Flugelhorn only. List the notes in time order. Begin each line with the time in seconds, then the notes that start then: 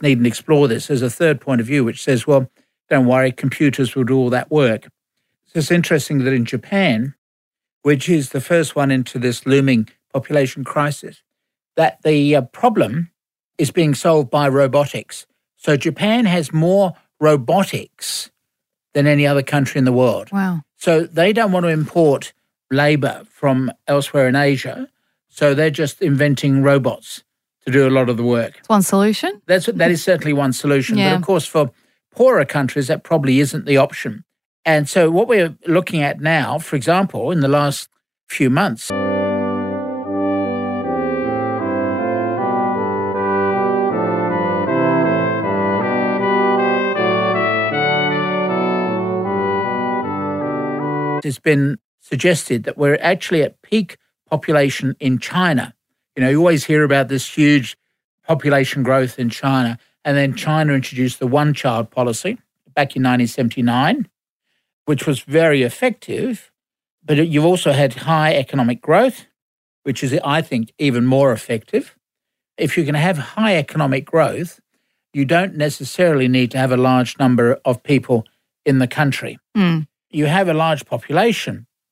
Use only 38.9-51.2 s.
Already playing: D4
40.06 G4
40.83 G4
41.22 C4
41.60 E4
41.99 F4
42.38 G4
42.75 A4
43.14 B4
43.53 G4
43.91 D4
44.67 E4
45.44 D4
46.20 G4
46.96 F#4
47.72 D4
48.49 E4
48.87 F#4
49.25 G4
49.64 G4
50.03 D4
50.80 F#4